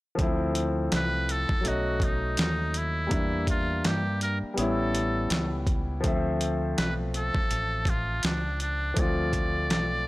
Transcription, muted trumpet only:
0.96 B4
1.31 A4
1.68 F#4
2.04 D#4
2.40 D#4
2.78 E4
3.50 F4
3.87 G4
4.23 A#4
4.59 A4
6.78 B4
7.16 A4
7.90 F4
8.25 D4
8.62 D4
9.00 D5

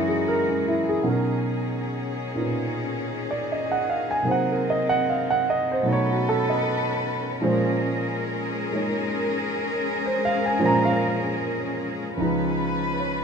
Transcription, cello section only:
Already playing: E3 G#3 D#4 F#4 G#4
1.01 D#3 C#4
4.24 C4
5.84 C#4 A4 B4
7.41 G#3 G#4 A#4
12.18 F3 B4

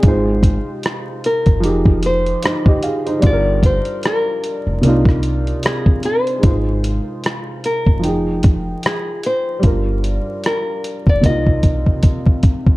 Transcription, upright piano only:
0.01 G#3 D#4
0.06 F4 C5
1.60 F3 D#4
1.65 G4 G#4
2.44 D#4 C5
2.67 G4 D#5
2.84 G#4 F5
3.06 D#4 C5
3.19 G3 D4
3.24 F4 G#4
3.33 A#4
4.81 C3 A#3 D4
4.86 D#4 F4
6.38 G#3 D#4
6.43 F4 C5
7.99 F3 D#4
8.04 G#4 G5
9.59 G3 D4
9.64 F4 A#4
11.21 C3 A#3 C4
11.26 D#4 F4

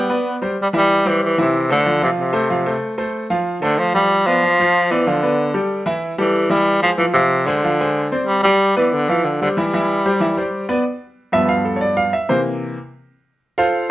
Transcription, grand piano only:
0.10 B3 B4 D5
0.42 G3 G4 C5
0.73 E3 E4 E5
1.05 G3 G4 C5
1.38 E3 E4 E5
1.70 A3 A4 C5
1.86 F3 F4 F5
2.02 F3 F4 F5
2.33 A3 A4 C5
2.50 F3 F4 F5
2.66 A3 A4 C5
2.98 A3 A4 C5
3.30 F3 F4 F5
3.62 A3 A4 C5
3.95 F3 F4 F5
4.27 B3 B4 D5
4.43 F3 F4 F5
4.59 F3 F4 F5
4.91 B3 B4 D5
5.07 F3 F4 F5
5.23 B3 B4 D5
5.54 G3 G4 A4
5.86 E3 E4 E5
6.18 G3 G4 A4
6.50 E3 E4 E5
6.83 G#3 G#4 C5
6.98 F3 F4 F5
7.15 F3 F4 F5
7.47 G#3 G#4 C5
7.64 F3 F4 F5
7.80 G#3 G#4 C5
8.12 C4 C5 D5
8.45 G3 G4 G5
8.76 B3 B4 D5
9.09 F3 F4 F5
9.41 G3 G4 C5
9.57 E3 E4 E5
9.73 E3 E4 E5
10.06 G3 G4 C5
10.20 E3 E4 E5
10.37 G3 G4 C5
10.69 B3 B4 D5
11.32 G2 F3 B3 E5
11.49 F5
11.65 A4
11.76 C#5
11.81 D5
11.97 F5
12.13 E5
12.29 C3 E3 A#3 C5
13.58 F4 A4 C5 F5

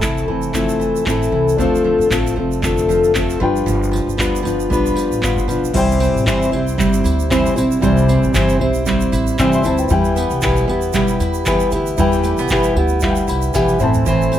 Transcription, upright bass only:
0.01 C2
0.28 F1
1.06 A1
1.32 C2
1.58 D2
1.98 F2
2.10 A1
2.37 F1
3.41 G1
3.67 G1
4.07 G1
4.19 D2
4.44 G1
4.71 B1
4.97 muted upright bass stroke
5.11 A1
5.36 G1
5.48 B1
5.75 C2
6.14 A1
6.27 G1
6.53 C2
6.79 G1
7.04 D2
7.56 B1
7.83 C2
8.23 A1
8.35 G1
8.60 B1
9.12 A1
9.39 G1
9.65 D2
9.91 E2
10.31 C2
10.43 B1
10.68 E2
10.94 B1
11.20 E2
11.72 D2
11.98 E2
12.38 C2
12.51 B1
12.76 D2
13.28 C2
13.54 B1
13.81 A1

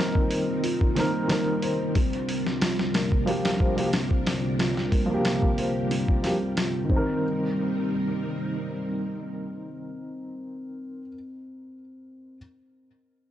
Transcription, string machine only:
Already playing: G3 C4 D#4 A#4
1.95 C3 D4 F4 A#4
4.59 G4
6.90 G3 C4 D#4 A#4

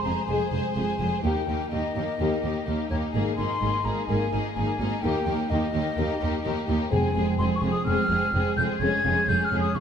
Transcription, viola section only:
0.05 G#3
0.29 G#3
0.52 G#3
0.75 G#3
1.00 G#3
1.23 A#3
1.48 A#3
1.72 A#3
1.96 A#3
2.20 A#3
2.43 A#3
2.66 A#3
2.91 A#3
3.15 A#3
3.38 A#3
3.63 A#3
3.85 A#3
4.09 A#3
4.32 A#3
4.56 A#3
4.80 A#3
5.03 A#3
5.27 A#3
5.51 A#3
5.73 A#3
5.98 A#3
6.22 A#3
6.46 A#3
6.68 A#3
6.92 G#3
7.16 G#3
7.39 G#3
7.62 G#3
7.86 G#3
8.09 G#3
8.34 G#3
8.58 G#3
8.82 G#3
9.05 G#3
9.28 G#3
9.52 G#3
9.75 G#3

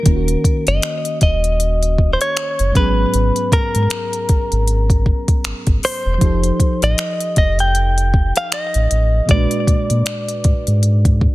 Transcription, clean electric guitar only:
Already playing: A#4
0.68 D#5
1.23 D#5
2.13 C5
2.22 C#5
2.77 B4
3.53 A#4
5.85 C5
6.84 D#5
7.38 D#5
7.60 G5
8.37 F5
8.53 D#5
9.31 D5

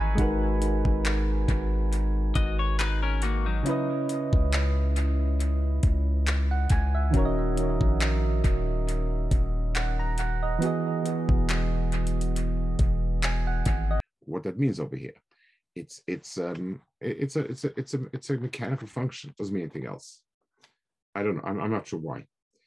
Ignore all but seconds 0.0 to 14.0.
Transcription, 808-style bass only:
Already playing: G#1
0.18 G#1
0.85 G#1
1.49 G#1
2.36 G#1
4.33 C#2
5.83 C#2
6.70 C#2
7.14 D#1
7.81 A#1
8.44 D#1
9.31 D#1
11.29 E1
12.79 E1
13.66 G#1

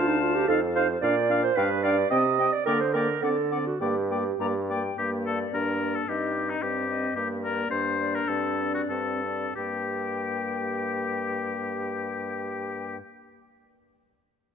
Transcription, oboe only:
Already playing: F5
0.49 F5
0.76 F5
1.04 F5
1.31 F5
1.57 F5
1.84 F5
2.11 D#5
2.39 D#5
2.67 D5
2.96 D5
3.24 D5
3.52 D5
3.81 D5
4.11 D5
4.41 D5
4.70 D5
4.98 G4
5.26 A4
5.54 A#4
5.95 A4
6.08 G4
6.50 D#4
6.62 G4
7.16 G4
7.43 A#4
7.71 C5
8.15 A#4
8.28 A4
8.74 F#4
8.90 A4
9.55 G4

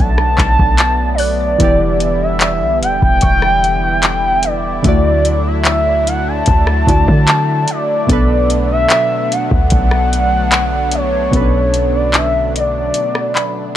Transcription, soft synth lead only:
0.00 A5
1.14 C#5
1.21 D5
2.23 E5
2.83 G5
3.03 G5
4.45 D5
5.47 E5
6.08 F#5
6.28 A5
7.70 D5
8.71 E5
9.32 F#5
9.53 F#5
10.95 C#5
11.96 D5
12.16 E5
12.57 D5

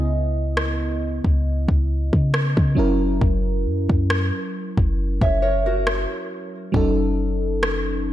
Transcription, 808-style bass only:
Already playing: C#2
1.25 C#2
1.68 C#2
2.13 C#3
2.57 C#3
2.78 F#1
3.21 F#1
3.66 F#2
3.90 F#2
4.77 F#1
5.21 F#1
6.74 F#1

